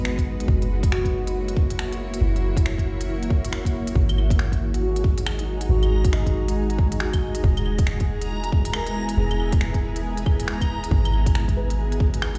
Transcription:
Already playing: G#1 G#3 B3 D#4 F#4 B4
0.05 finger snap
0.18 kick, closed hi-hat
0.40 closed hi-hat
0.48 F#1 A#3 E4 C#5, kick
0.62 closed hi-hat
0.83 kick, closed hi-hat
0.91 F#4, finger snap
1.05 kick, closed hi-hat
1.27 closed hi-hat
1.48 closed hi-hat
1.57 kick
1.70 closed hi-hat
1.79 finger snap
1.93 closed hi-hat
2.14 closed hi-hat
2.21 F#1 E4
2.36 closed hi-hat
2.57 kick, closed hi-hat
2.66 finger snap
2.78 kick, closed hi-hat
3.01 closed hi-hat
3.23 closed hi-hat
3.30 kick
3.45 closed hi-hat
3.53 finger snap
3.65 kick, closed hi-hat
3.87 closed hi-hat
3.95 G#1 G#3 D#4 G#4 A#5, kick
4.09 closed hi-hat, claves
4.18 claves
4.30 kick, closed hi-hat
4.39 finger snap
4.52 kick, closed hi-hat
4.74 closed hi-hat
4.82 F#4
4.96 closed hi-hat
5.04 kick
5.18 closed hi-hat
5.26 finger snap, claves
5.39 closed hi-hat
5.61 closed hi-hat
5.69 G#1 F#4
5.83 closed hi-hat, claves
6.04 kick, closed hi-hat
6.13 D#4, finger snap
6.26 kick, closed hi-hat
6.31 F#4
6.48 closed hi-hat
6.70 closed hi-hat
6.79 kick
6.92 closed hi-hat
7.00 F#4, finger snap
7.13 kick, closed hi-hat, claves
7.35 closed hi-hat
7.44 E1 B3 E4, kick
7.57 closed hi-hat, claves
7.66 claves
7.79 kick, closed hi-hat
7.87 finger snap
8.00 kick, closed hi-hat
8.22 closed hi-hat
8.44 closed hi-hat
8.52 kick
8.65 closed hi-hat
8.74 A#4, finger snap, claves
8.87 closed hi-hat
9.09 closed hi-hat
9.17 E1 G#4
9.31 closed hi-hat, claves
9.40 claves
9.52 kick, closed hi-hat
9.61 finger snap
9.74 kick, closed hi-hat
9.96 closed hi-hat
10.17 closed hi-hat
10.26 kick, claves
10.40 closed hi-hat
10.48 finger snap
10.61 kick, closed hi-hat, claves
10.84 closed hi-hat
10.91 G#1 D#4 F#4, kick
11.05 closed hi-hat, claves
11.13 claves
11.26 kick, closed hi-hat
11.35 finger snap
11.48 kick, closed hi-hat
11.57 B4
11.70 closed hi-hat
11.92 closed hi-hat
12.00 kick
12.14 closed hi-hat
12.22 finger snap, claves
12.35 closed hi-hat

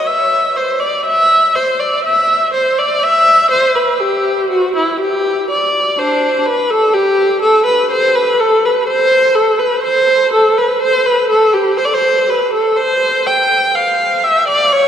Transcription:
0.07 E5
0.56 C5
0.80 D5
1.06 E5
1.56 C5
1.79 D5
2.05 E5
2.54 C5
2.78 D5
3.03 E5
3.51 C5
3.75 B4
4.00 G4
4.50 F#4
4.76 E4
5.00 G4
5.50 D5
5.98 D4 C5
6.46 B4
6.70 A4
6.94 G4
7.42 A4
7.66 B4
7.91 C5
8.15 B4
8.40 A4
8.65 B4
8.88 C5
9.35 A4
9.59 B4
9.84 C5
10.33 A4
10.58 B4
10.81 C5
11.06 B4
11.30 A4
11.54 G4
11.77 C5
11.85 D5
11.94 C5
12.29 B4
12.53 A4
12.77 C5
13.26 G5
13.75 F5
14.24 E5
14.48 D5
14.72 C#5

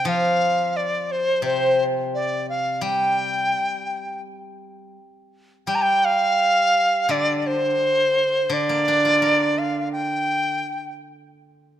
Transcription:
0.05 F3 F5
0.76 D5
1.11 C5
1.42 C3 C5
2.14 D5
2.49 F5
2.81 G3 G5
5.67 G3 G5
5.75 A#5
5.82 G5
6.05 F5
7.09 D3 D5
7.38 D5
7.46 C5
8.50 D3 D5
8.69 A#3
8.88 D4
9.05 F4
9.22 A#4
9.58 F5
9.92 G5

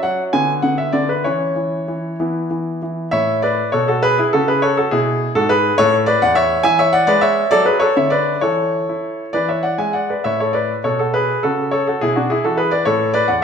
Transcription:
Already playing: C#4 F#4
0.03 F#3 F#5
0.33 D3 B3 F#4 G#5
0.62 D3 F#5
0.78 E5
0.93 D3 D5
1.09 B4
1.24 E3 C#4 E4 C#5
1.56 E3
1.88 E3
2.20 E3 B3 E4
2.51 E3
2.82 E3
3.11 A2 C#5 E5
3.42 B4 D5
3.72 B2 A4 C#5
3.88 F#4 A4
4.03 G#4 B4
4.18 E4 G#4
4.33 C#3 F#4 A4
4.48 G#4 B4
4.62 A4 C#5
4.77 F#4 A4
4.91 B2 E4 G#4
5.35 G#2 F#4 A4
5.49 G#4 B4
5.78 A2 A4 C#5
6.06 B4 D5
6.22 E2 D5 F#5
6.35 C#5 E5
6.63 E3 E5 G#5
6.79 C#5 E5
6.93 D5 F#5
7.07 G#3 B4 D5
7.21 C#5 E5
7.51 F#3 A4 D5
7.66 G#4 B4
7.80 A4 C#5
7.97 D3 C#5 E5
8.10 B4 D5
8.41 E3 A4 C#5
8.89 E4
9.33 E3 B4 D5
9.49 C#5 E5
9.63 D5 F#5
9.78 G#3 E5 G#5
9.93 D5 F#5
10.09 B4 D5
10.24 A2 C#5 E5
10.40 A4 C#5
10.53 B4 D5
10.84 B2 A4 C#5
10.99 F#4 A4
11.14 G#4 B4
11.43 C#3 F#4 A4
11.71 A4 C#5
11.87 F#4 A4
12.01 B2 E4 G#4
12.16 D4 F#4
12.30 E4 G#4
12.44 E3 F#4 A4
12.57 G#4 B4
12.71 B4 D5
12.85 A2 A4 C#5
13.14 B4 D5
13.28 E2 D5 F#5

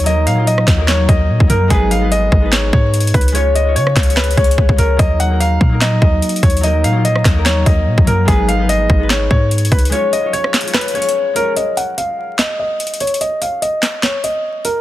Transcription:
Already playing: D#2 C#4
0.04 F#3 A#3 D#4 D#5, closed hi-hat
0.09 A#4
0.26 A#2 F5, closed hi-hat
0.35 F#3 A#3 D#4
0.40 F4
0.47 D#5, closed hi-hat
0.58 cross-stick
0.68 D#2, kick, cross-stick, snare, clap, closed hi-hat
0.76 F#3 A#3 D#4
0.81 A#4
0.88 C#5, snare, clap, closed hi-hat
1.06 D#2 F#3 A#3 D#4 D#5, kick, closed hi-hat
1.11 A#4
1.29 A#2
1.40 D#2, kick
1.47 F#2 F#3 A#3 D#4 A#4, closed hi-hat
1.52 A#4
1.68 G#1 G#3 B3 D#4 G#4, kick, closed hi-hat
1.73 B4
1.91 F5, closed hi-hat
1.99 G#3 B3 D#4
2.04 B4
2.12 D#5, closed hi-hat
2.32 G#1, kick
2.40 G#3 B3 D#4
2.46 B4
2.53 C#5, snare, clap, closed hi-hat
2.73 G#2 C#5, kick
2.94 closed hi-hat
3.00 closed hi-hat
3.07 closed hi-hat
3.14 C#2 B4, kick, closed hi-hat
3.21 closed hi-hat
3.28 closed hi-hat
3.32 G#3 C#4 F4 C#5, closed hi-hat
3.37 C#5
3.55 D#5, closed hi-hat
3.64 G#3 C#4 F4
3.69 C#5
3.76 C#3 C#5, closed hi-hat
3.87 cross-stick
3.96 C#2, kick, snare, clap, closed hi-hat
4.03 G#3 C#4, closed hi-hat
4.08 F4 C#5, closed hi-hat
4.17 B4, snare, clap, closed hi-hat
4.24 closed hi-hat
4.31 closed hi-hat
4.35 C#2 G#3 C#4 F4 C#5, kick, closed hi-hat
4.40 C#5
4.44 closed hi-hat
4.51 closed hi-hat
4.58 C#2, kick
4.69 C#2, kick
4.76 C#2 G#3 C#4 F4 A#4, closed hi-hat
4.81 C#5
4.97 D#2 F#3 A#3 D#4 D#5, kick, closed hi-hat
5.02 A#4
5.20 F#5, closed hi-hat
5.28 F#3 A#3 D#4
5.33 A#4
5.40 F5, closed hi-hat
5.61 A#2, kick
5.69 F#3 A#3 D#4
5.74 A#4
5.81 D#5, snare, clap, closed hi-hat
6.02 D#2 D#5, kick
6.22 closed hi-hat
6.29 closed hi-hat
6.36 closed hi-hat
6.43 D#2 C#5, kick, closed hi-hat
6.50 closed hi-hat
6.57 closed hi-hat
6.61 F#3 A#3 D#4 D#5, closed hi-hat
6.66 A#4
6.84 A#2 F5, closed hi-hat
6.92 F#3 A#3 D#4
6.97 F4
7.05 D#5, closed hi-hat
7.16 cross-stick
7.25 D#2, kick, cross-stick, snare, clap, closed hi-hat
7.33 F#3 A#3 D#4
7.39 A#4
7.46 C#5, snare, clap, closed hi-hat
7.64 D#2 F#3 A#3 D#4 D#5, kick, closed hi-hat
7.69 A#4
7.87 A#2
7.98 D#2, kick
8.05 F#2 F#3 A#3 D#4 A#4, closed hi-hat
8.10 A#4
8.25 G#1 G#3 B3 D#4 G#4, kick, closed hi-hat
8.30 B4
8.48 F5, closed hi-hat
8.57 G#3 B3 D#4
8.62 B4
8.69 D#5, closed hi-hat
8.90 G#1, kick
8.98 G#3 B3 D#4
9.03 B4
9.10 C#5, snare, clap, closed hi-hat
9.31 G#2 C#5, kick
9.51 closed hi-hat
9.58 closed hi-hat
9.65 closed hi-hat
9.72 C#2 B4, kick, closed hi-hat
9.79 closed hi-hat
9.85 closed hi-hat
9.90 G#3 C#4 F4 C#5, closed hi-hat
9.95 C#5
10.13 D#5, closed hi-hat
10.21 G#3 C#4 F4
10.26 C#5
10.33 C#5, closed hi-hat
10.44 cross-stick
10.54 snare, clap, closed hi-hat
10.61 G#3 C#4, closed hi-hat
10.66 F4 C#5, closed hi-hat
10.74 B4, snare, clap, closed hi-hat
10.81 closed hi-hat
10.88 closed hi-hat
10.92 G#3 C#4 F4 C#5, closed hi-hat
10.98 C#5
11.02 closed hi-hat
11.09 closed hi-hat
11.34 G#3 C#4 F4 A#4, closed hi-hat
11.39 C#5
11.57 D#5, closed hi-hat
11.77 F#5, closed hi-hat
11.98 F5, closed hi-hat
12.39 D#5, snare, clap, closed hi-hat
12.59 D#5
12.80 closed hi-hat
12.87 closed hi-hat
12.94 closed hi-hat
13.00 C#5, closed hi-hat
13.07 closed hi-hat
13.14 closed hi-hat
13.21 D#5, closed hi-hat
13.42 F5, closed hi-hat
13.62 D#5, closed hi-hat
13.83 snare, clap, closed hi-hat
14.03 C#5, snare, clap, closed hi-hat
14.24 D#5, closed hi-hat
14.65 A#4, closed hi-hat

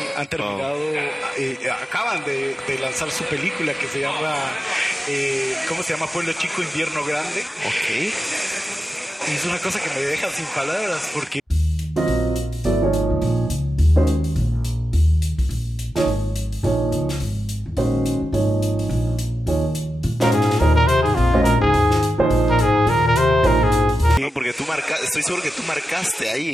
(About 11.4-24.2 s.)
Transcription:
11.50 D#2, open hi-hat
11.79 closed hi-hat
11.96 F#3 C4 F4 A#4 D#5, open hi-hat
12.07 A#1, open hi-hat
12.36 closed hi-hat
12.53 open hi-hat
12.64 G#1 F#3 B3 E4 A4 D5, open hi-hat
12.82 F3 A#3 D#4 G#4 C#5
12.93 closed hi-hat
13.10 C#2
13.22 A#1, open hi-hat
13.50 C#2, closed hi-hat
13.78 D#2, open hi-hat
13.96 D#3 G#3 C#4 F#4 C5
14.07 closed hi-hat
14.24 open hi-hat
14.36 A#1, open hi-hat
14.65 closed hi-hat
14.93 D#2, open hi-hat
15.22 closed hi-hat
15.38 muted upright bass stroke, kick, open hi-hat
15.49 A#1, open hi-hat
15.79 closed hi-hat
15.95 F3 A#3 D#4 G#4 C#5, muted upright bass stroke, snare, open hi-hat
16.06 G#1, open hi-hat
16.36 closed hi-hat
16.52 open hi-hat
16.63 A#1 F3 A#3 D#4 G#4 C#5, open hi-hat
16.92 C#2, closed hi-hat
17.09 snare, open hi-hat
17.20 G#1, open hi-hat
17.49 closed hi-hat
17.66 E2
17.77 A#1 D#3 G#3 C#4 F#4 C5, open hi-hat
18.06 closed hi-hat
18.21 muted upright bass stroke
18.32 G#1 F3 A#3 D#4 G#4 C#5, open hi-hat
18.62 closed hi-hat
18.79 open hi-hat
18.89 A#1, open hi-hat
19.19 closed hi-hat
19.46 D#2 F3 A#3 D#4 G#4 C#5, open hi-hat
19.75 closed hi-hat
20.03 A#2, open hi-hat
20.20 A#2 G#3 C#4 F#4 A#4 C5 F5, snare
20.32 G#2 G#4, closed hi-hat
20.41 snare
20.50 snare
20.58 D#2 A#2 F3 A#3 D#4 G#4 A#4, open hi-hat
20.62 C5
20.76 A#2 A#4
20.86 C3 C5, closed hi-hat
21.03 G#2 G#4, open hi-hat
21.15 A#1 F2 F4, open hi-hat
21.34 G#3 C#4 F#4 C5 D#5
21.44 A#2 A#4, closed hi-hat
21.60 C#2 G#2 G#4
21.73 D#2, open hi-hat
21.91 snare
22.03 closed hi-hat
22.18 F3 A#3 D#4 G#4 C5, muted upright bass stroke
22.30 A#1, open hi-hat
22.48 A#2 A#4
22.59 G#2 G#4, closed hi-hat
22.74 muted upright bass stroke
22.86 D#2 A#2 A#4, open hi-hat
23.05 A#2 A#4
23.16 C3 C5, closed hi-hat
23.43 A#1 A#2 F3 A#3 D#4 G#4 A#4 C5, open hi-hat
23.61 G#2 G#4
23.72 closed hi-hat
23.89 open hi-hat
23.99 D#2 A#2 A#4, open hi-hat
24.09 snare

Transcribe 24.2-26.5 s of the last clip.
No, porque tú marcaste, estoy seguro que tú marcaste ahí.